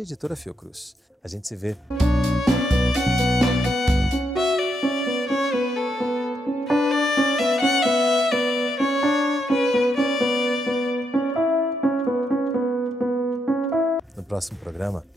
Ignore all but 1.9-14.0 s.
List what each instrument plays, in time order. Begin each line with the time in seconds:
1.98 fretless electric bass B1, grand piano D4, violin C#5, kick, closed hi-hat
2.24 closed hi-hat
2.47 fretless electric bass B1, grand piano C#4, violin D5, snare, closed hi-hat
2.70 fretless electric bass B1, grand piano B3, kick, closed hi-hat
2.94 grand piano C#4, violin F#5, closed hi-hat
3.06 fretless electric bass B1
3.18 grand piano B3, closed hi-hat
3.41 violin D5, snare, closed hi-hat
3.64 grand piano B3, violin F#5, closed hi-hat
3.87 fretless electric bass G1, kick, closed hi-hat
4.11 grand piano C#4, closed hi-hat
4.35 grand piano F#4, violin E5
4.59 violin D5
4.83 grand piano C#4
5.07 grand piano B3
5.29 grand piano C#4, violin C#5
5.53 grand piano B3, violin B4
5.76 violin A4
6.00 grand piano B3
6.47 grand piano C#4
6.68 grand piano D4, violin B4
6.91 violin D5
7.17 grand piano C#4
7.38 grand piano B3, violin E5
7.61 grand piano C#4, violin F#5
7.83 grand piano B3, violin E5
8.31 grand piano B3, violin D5
8.80 grand piano C#4, violin C#5
9.03 grand piano D4
9.50 grand piano C#4, violin B4
9.74 grand piano B3
9.97 grand piano C#4, violin D5
10.20 grand piano B3
10.66 grand piano B3
11.14 grand piano C#4
11.36 grand piano E4
11.83 grand piano C#4
12.07 grand piano B3
12.30 grand piano C#4
12.54 grand piano B3
13.01 grand piano B3
13.48 grand piano C#4
13.72 grand piano E4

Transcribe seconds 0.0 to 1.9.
a Editora Fiocruz. A gente se vê